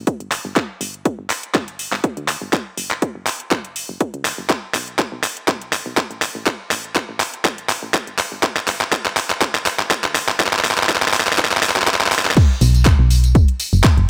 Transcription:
0.07 kick, closed hi-hat
0.20 fm bass G1, closed hi-hat
0.32 clap, open hi-hat
0.45 fm bass G1
0.56 kick, clap, closed hi-hat
0.81 fm bass G1, open hi-hat
0.94 closed hi-hat
1.05 kick, closed hi-hat
1.19 fm bass G1
1.30 clap, open hi-hat
1.43 closed hi-hat
1.55 fm bass G1, kick, clap, closed hi-hat
1.68 closed hi-hat
1.79 open hi-hat
1.92 fm bass G1, clap
2.04 kick, closed hi-hat
2.17 fm bass D2, closed hi-hat
2.28 clap, open hi-hat
2.42 fm bass G1
2.53 kick, clap, closed hi-hat
2.77 fm bass F#1, open hi-hat
2.91 clap, closed hi-hat
3.02 kick, closed hi-hat
3.15 fm bass F#1
3.27 clap, open hi-hat
3.40 closed hi-hat
3.51 fm bass F#1, kick, clap, closed hi-hat
3.65 closed hi-hat
3.76 open hi-hat
3.89 fm bass F#1
4.00 kick, closed hi-hat
4.14 fm bass C#2, closed hi-hat
4.25 clap, open hi-hat
4.38 fm bass F#1
4.50 kick, clap, closed hi-hat
4.74 fm bass B1, clap, open hi-hat
4.88 closed hi-hat
4.99 kick, clap, closed hi-hat
5.12 fm bass B1
5.23 clap, open hi-hat
5.37 closed hi-hat
5.48 fm bass B1, kick, clap, closed hi-hat
5.62 closed hi-hat
5.73 clap, open hi-hat
5.86 fm bass B1
5.97 kick, clap, closed hi-hat
6.11 fm bass A1, closed hi-hat
6.22 clap, open hi-hat
6.35 fm bass A1
6.47 kick, clap, closed hi-hat
6.71 fm bass A1, clap, open hi-hat
6.84 closed hi-hat
6.96 kick, clap, closed hi-hat
7.09 fm bass A1
7.20 clap, open hi-hat
7.34 closed hi-hat
7.45 fm bass A1, kick, clap, closed hi-hat
7.58 closed hi-hat
7.69 clap, open hi-hat
7.83 fm bass A1
7.94 kick, clap, closed hi-hat
8.07 fm bass G1, closed hi-hat
8.19 clap, open hi-hat
8.32 fm bass G1
8.43 kick, clap, closed hi-hat
8.56 clap
8.68 fm bass G1, clap, open hi-hat
8.81 clap, closed hi-hat
8.92 kick, clap, closed hi-hat
9.06 fm bass G1, clap
9.17 clap, open hi-hat
9.30 clap, closed hi-hat
9.42 fm bass G1, kick, clap, closed hi-hat
9.55 clap, closed hi-hat
9.66 clap, open hi-hat
9.79 fm bass G1, clap
9.91 kick, clap, closed hi-hat
10.04 fm bass D2, clap, closed hi-hat
10.15 clap, open hi-hat
10.29 fm bass G1, clap
10.40 kick, clap, closed hi-hat
10.47 clap
10.53 clap
10.59 clap
10.64 fm bass F#1, clap, open hi-hat
10.71 clap
10.78 clap, closed hi-hat
10.83 clap
10.89 kick, clap, closed hi-hat
10.96 clap
11.02 fm bass F#1, clap, closed hi-hat
11.08 clap
11.14 clap, open hi-hat
11.20 clap
11.27 clap, closed hi-hat
11.33 clap
11.38 fm bass F#2, kick, clap, closed hi-hat
11.45 clap
11.51 clap, closed hi-hat
11.57 clap
11.63 clap, open hi-hat
11.69 clap
11.76 fm bass F#2, clap, closed hi-hat
11.82 clap
11.87 kick, clap, closed hi-hat
11.94 clap
12.01 fm bass C#2, clap, closed hi-hat
12.06 clap
12.12 clap, open hi-hat
12.19 clap
12.25 fm bass C#2, clap
12.31 clap
12.37 kick, closed hi-hat, tambourine, crash
12.61 fm bass B1, open hi-hat, tambourine
12.74 closed hi-hat, tambourine
12.85 kick, clap, closed hi-hat, tambourine
12.99 fm bass B1
13.10 open hi-hat, tambourine
13.24 closed hi-hat, tambourine
13.35 fm bass F#1, kick, closed hi-hat, tambourine
13.48 closed hi-hat
13.60 open hi-hat, tambourine
13.73 fm bass F#1, tambourine
13.84 kick, clap, closed hi-hat, tambourine
13.97 fm bass F#1, closed hi-hat

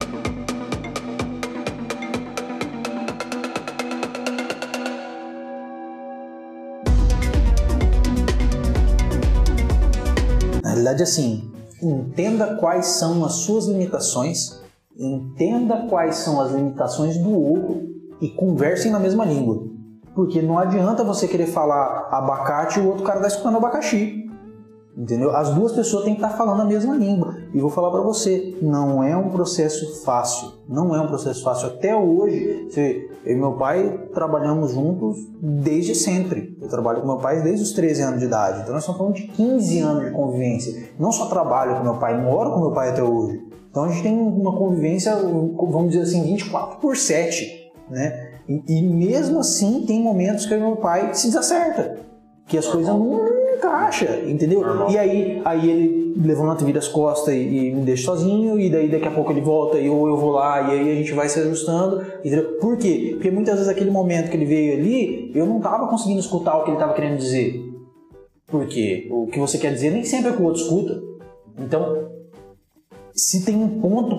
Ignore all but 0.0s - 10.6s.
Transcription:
Already playing: synth drone B2 F#3, analog synth pad B3 E4 D5 G5
0.01 synth arpeggio sound D5, snare, closed hi-hat
0.13 synth arpeggio sound A#3, mid tom
0.25 synth arpeggio sound B3, kick, snare, claves
0.37 synth arpeggio sound B3
0.48 synth arpeggio sound B3, snare, closed hi-hat, mid tom
0.61 synth arpeggio sound B3
0.72 synth arpeggio sound D4, kick, snare
0.84 synth arpeggio sound A#3, mid tom, claves
0.96 synth arpeggio sound D5, snare, closed hi-hat
1.08 synth arpeggio sound A#3
1.19 synth arpeggio sound B3, kick, snare, mid tom
1.31 synth arpeggio sound B3
1.43 synth arpeggio sound B3, snare, closed hi-hat, claves
1.55 synth arpeggio sound B3, mid tom
1.67 synth arpeggio sound D4, kick, snare
1.79 synth arpeggio sound A#3
1.90 synth arpeggio sound D5, snare, closed hi-hat, mid tom
2.02 synth arpeggio sound A#3, claves
2.14 synth arpeggio sound B3, kick, snare
2.26 synth arpeggio sound B3, mid tom
2.37 synth arpeggio sound B3, snare, closed hi-hat
2.49 synth arpeggio sound B3
2.61 synth arpeggio sound D4, kick, snare, mid tom, claves
2.73 synth arpeggio sound A#3
2.85 synth arpeggio sound D5, snare, closed hi-hat
2.97 synth arpeggio sound A#3, mid tom
3.08 synth arpeggio sound B3, analog synth pad C#5, kick, snare
3.20 synth arpeggio sound B3, snare, claves
3.32 synth arpeggio sound B3, snare, closed hi-hat, mid tom
3.44 synth arpeggio sound B3, snare
3.56 synth arpeggio sound B3, kick, snare
3.68 synth arpeggio sound B3, snare, mid tom
3.79 synth arpeggio sound B3, snare, closed hi-hat, claves
3.91 synth arpeggio sound B3, snare
4.03 synth arpeggio sound B3, kick, snare, mid tom
4.15 synth arpeggio sound B3, snare
4.26 synth arpeggio sound B3, snare, closed hi-hat
4.38 synth arpeggio sound B3, snare, mid tom, claves
4.50 synth arpeggio sound B3, kick, snare
4.62 synth arpeggio sound B3, snare
4.74 synth arpeggio sound B3, snare, closed hi-hat, mid tom
4.86 synth arpeggio sound B3, snare
6.86 synth drone B2 F#3, synth arpeggio sound B3 B4, analog synth pad B3 D4 F#4 C#5, kick, ride, crash, impact, shaker
6.98 detuned saw bass B1, synth arpeggio sound B3 B4, mid tom, shaker
7.10 detuned saw bass B1, synth arpeggio sound B3 B4, snare, closed hi-hat, ride
7.22 detuned saw bass B1, synth arpeggio sound B3 B4, snare, claves, shaker
7.34 synth arpeggio sound D4 D5, kick, snare, mid tom, ride, shaker
7.46 detuned saw bass B1, synth arpeggio sound A#3 A#4, ride, shaker
7.57 detuned saw bass B1, synth arpeggio sound D5 D6, closed hi-hat, ride
7.69 detuned saw bass B1, synth arpeggio sound A#3 A#4, mid tom, shaker
7.81 synth arpeggio sound F#4 F#5, kick, ride, claves, shaker
7.93 detuned saw bass B1, synth arpeggio sound B3 B4, snare, shaker
8.04 detuned saw bass F#1, synth arpeggio sound B3 B4, snare, closed hi-hat, mid tom, ride
8.16 detuned saw bass B1, synth arpeggio sound B3 B4, shaker
8.28 synth arpeggio sound D4 D5, kick, snare, ride, shaker
8.40 detuned saw bass B1, synth arpeggio sound B3 B4, snare, mid tom, ride, claves, shaker
8.52 detuned saw bass F#1, synth arpeggio sound D5 D6, closed hi-hat
8.64 detuned saw bass B1, synth arpeggio sound A#3 A#4, ride, shaker
8.75 synth arpeggio sound F#4 F#5, kick, snare, mid tom, ride, shaker
8.87 detuned saw bass B1, synth arpeggio sound D4 D5, shaker
8.99 detuned saw bass B1, synth arpeggio sound B3 B4, closed hi-hat, ride, claves
9.11 detuned saw bass B1, synth arpeggio sound D4 D5, mid tom, shaker
9.23 synth arpeggio sound D4 D5, kick, snare, ride, shaker
9.34 detuned saw bass B1, synth arpeggio sound B3 B4, shaker
9.46 detuned saw bass B1, synth arpeggio sound F#4 F#5, closed hi-hat, mid tom, ride
9.58 detuned saw bass B1, synth arpeggio sound A#3 A#4, snare, claves, shaker
9.70 synth arpeggio sound F#4 F#5, kick, ride, shaker
9.82 detuned saw bass B1, synth arpeggio sound D4 D5, mid tom, shaker
9.93 detuned saw bass F#1, synth arpeggio sound B3 B4, closed hi-hat, open hi-hat
10.05 detuned saw bass B1, synth arpeggio sound D4 D5, ride, shaker
10.17 synth arpeggio sound B3 B4, kick, snare, mid tom, ride, claves, shaker
10.29 detuned saw bass B1, synth arpeggio sound B3 B4, shaker
10.41 detuned saw bass F#1, synth arpeggio sound F#4 F#5, closed hi-hat, ride
10.53 detuned saw bass B1, synth arpeggio sound B3 B4, snare, mid tom, shaker

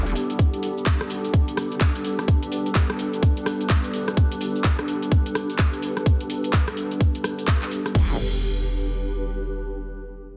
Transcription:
Already playing: wobble bass E1, analog synth pad G3 B3 E4 A4, ambient pad D4 G4 B4
0.06 closed hi-hat, shaker
0.15 open hi-hat, shaker
0.30 closed hi-hat, shaker
0.39 analog synth pad D4, kick, closed hi-hat, shaker
0.54 closed hi-hat, shaker
0.63 open hi-hat, shaker
0.78 shaker
0.86 kick, clap, closed hi-hat, shaker
1.01 cross-stick, closed hi-hat, shaker
1.10 open hi-hat, shaker
1.18 ambient pad B4
1.24 closed hi-hat, shaker
1.34 kick, closed hi-hat, shaker
1.48 closed hi-hat, shaker
1.57 cross-stick, open hi-hat, shaker
1.72 closed hi-hat, shaker
1.81 kick, clap, closed hi-hat, shaker
1.95 closed hi-hat, shaker
2.05 open hi-hat, shaker
2.19 cross-stick, closed hi-hat, shaker
2.28 kick, closed hi-hat, shaker
2.43 closed hi-hat, shaker
2.52 open hi-hat, shaker
2.66 closed hi-hat, shaker
2.75 kick, clap, closed hi-hat, shaker
2.90 cross-stick, closed hi-hat, shaker
2.99 open hi-hat, shaker
3.13 closed hi-hat, shaker
3.23 kick, closed hi-hat, shaker
3.37 closed hi-hat, shaker
3.46 cross-stick, open hi-hat, shaker
3.61 closed hi-hat, shaker
3.70 kick, clap, closed hi-hat, shaker
3.84 closed hi-hat, shaker
3.94 open hi-hat, shaker
4.08 cross-stick, closed hi-hat, shaker
4.17 kick, closed hi-hat, shaker
4.32 closed hi-hat, shaker
4.41 open hi-hat, shaker
4.56 shaker
4.64 kick, clap, closed hi-hat, shaker
4.79 cross-stick, closed hi-hat, shaker
4.88 open hi-hat, shaker
5.02 closed hi-hat, shaker
5.12 kick, closed hi-hat, shaker
5.26 closed hi-hat, shaker
5.35 cross-stick, open hi-hat, shaker
5.50 closed hi-hat, shaker
5.59 kick, clap, closed hi-hat, shaker
5.73 closed hi-hat, shaker
5.82 open hi-hat, shaker
5.97 cross-stick, closed hi-hat, shaker
6.06 kick, closed hi-hat, shaker
6.21 closed hi-hat, shaker
6.30 open hi-hat, shaker
6.44 closed hi-hat, shaker
6.53 kick, clap, closed hi-hat, shaker
6.68 cross-stick, closed hi-hat, shaker
6.77 open hi-hat, shaker
6.91 closed hi-hat, shaker
7.01 kick, closed hi-hat, shaker
7.15 closed hi-hat, shaker
7.24 cross-stick, open hi-hat, shaker
7.39 closed hi-hat, shaker
7.48 kick, clap, closed hi-hat, shaker
7.62 clap, closed hi-hat, shaker
7.71 open hi-hat, shaker
7.86 cross-stick, closed hi-hat, shaker
7.95 wobble bass E1, ambient pad D4, kick, crash, impact
8.04 ambient pad G4
8.11 ambient pad B4

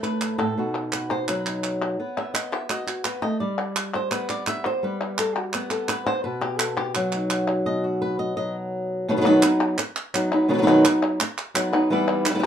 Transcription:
Already playing: nylon-string guitar A2 A3
0.03 nylon-string guitar B4, clap
0.21 clap
0.38 nylon-string guitar A2 A4
0.58 nylon-string guitar B2 D#4 F#4
0.92 nylon-string guitar B4, clap
1.11 nylon-string guitar C5
1.28 nylon-string guitar F#3 B4, clap
1.46 nylon-string guitar D#4, clap
1.64 clap
2.00 nylon-string guitar B3 B4
2.17 nylon-string guitar E5
2.34 nylon-string guitar D#5, clap
2.52 nylon-string guitar E5
2.70 nylon-string guitar F#4 D#5, clap
2.87 nylon-string guitar F#4, clap
3.05 nylon-string guitar B3 B4, clap
3.22 nylon-string guitar A3 D#5
3.40 nylon-string guitar G3 D5
3.76 clap
3.95 nylon-string guitar C5
4.11 nylon-string guitar B3 B4, clap
4.29 nylon-string guitar D5, clap
4.47 nylon-string guitar E5, clap
4.66 nylon-string guitar C5
4.83 nylon-string guitar G3 B4
5.18 nylon-string guitar A4, clap
5.36 nylon-string guitar F#4
5.53 nylon-string guitar B3 G4, clap
5.70 nylon-string guitar A4, clap
5.89 nylon-string guitar B4, clap
6.06 nylon-string guitar C5
6.24 nylon-string guitar B2 B4
6.41 nylon-string guitar G4
6.59 nylon-string guitar A4, clap
6.77 nylon-string guitar G4
6.95 nylon-string guitar F#3 F#4, clap
7.12 nylon-string guitar D#4, clap
7.30 clap
7.66 nylon-string guitar B2 D#5
7.84 nylon-string guitar F#4
8.02 nylon-string guitar B4
8.19 nylon-string guitar D#5
8.37 nylon-string guitar F#3 D#5
9.08 nylon-string guitar B2 D#3 F#3 B3 D#4 B4
9.17 nylon-string guitar D#3 F#3 B3 D#4 B4
9.21 nylon-string guitar D#3 F#3 B3 D#4 B4
9.25 nylon-string guitar B2 D#3 F#3 B3 D#4 B4
9.43 nylon-string guitar F#3 B3 D#4 B4, clap
9.78 muted nylon-string guitar stroke, clap
9.96 clap
10.14 nylon-string guitar F#3 B3 D#4 B4, clap
10.32 nylon-string guitar F#3 B3 D#4 B4
10.49 nylon-string guitar B2 D#3 F#3 B3 D#4 B4
10.53 nylon-string guitar D#3 F#3 B3 D#4 B4
10.58 nylon-string guitar D#3 F#3 B3 D#4 B4
10.62 nylon-string guitar D#3 F#3 B3 D#4 B4
10.67 nylon-string guitar B2 D#3 F#3 B3 D#4 B4
10.85 nylon-string guitar B3 D#4 B4, clap
11.20 muted nylon-string guitar stroke, clap
11.38 clap
11.54 nylon-string guitar F#3 B3 D#4 B4, clap
11.73 nylon-string guitar F#3 B3 D#4 B4
11.90 nylon-string guitar E3 G3 B3 E4 B4
12.25 nylon-string guitar B3 E4 B4, clap
12.30 nylon-string guitar G3 E4 B4
12.35 nylon-string guitar G3 B3 E4 B4
12.39 nylon-string guitar G3 B3 E4 B4

